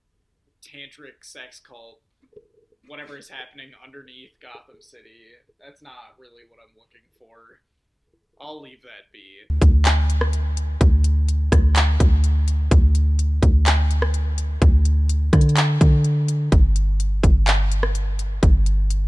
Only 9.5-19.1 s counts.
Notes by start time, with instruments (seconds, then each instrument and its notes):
9.62 808-style bass D2, kick, closed hi-hat
9.85 clap, closed hi-hat
10.10 closed hi-hat
10.21 cross-stick
10.33 closed hi-hat
10.57 closed hi-hat
10.81 808-style bass D2, kick, closed hi-hat
11.04 closed hi-hat
11.29 closed hi-hat
11.52 808-style bass D2, kick, cross-stick, closed hi-hat
11.76 clap, closed hi-hat
12.00 808-style bass D2, kick, closed hi-hat
12.24 closed hi-hat
12.48 closed hi-hat
12.71 808-style bass D2, kick, closed hi-hat
12.95 closed hi-hat
13.19 closed hi-hat
13.42 808-style bass D2, kick, closed hi-hat
13.66 clap, closed hi-hat
13.91 closed hi-hat
14.02 cross-stick
14.14 closed hi-hat
14.38 closed hi-hat
14.62 808-style bass D2, kick, closed hi-hat
14.85 closed hi-hat
15.09 closed hi-hat
15.33 808-style bass D3, kick, cross-stick, closed hi-hat
15.41 closed hi-hat
15.49 closed hi-hat
15.57 clap, closed hi-hat
15.81 808-style bass D3, kick, closed hi-hat
16.04 closed hi-hat
16.28 closed hi-hat
16.52 808-style bass G1, kick, closed hi-hat
16.76 closed hi-hat
17.00 closed hi-hat
17.23 808-style bass G1, kick, closed hi-hat
17.47 clap, closed hi-hat
17.72 closed hi-hat
17.83 cross-stick
17.95 closed hi-hat
18.19 closed hi-hat
18.43 808-style bass G1, kick, closed hi-hat
18.66 closed hi-hat
18.90 closed hi-hat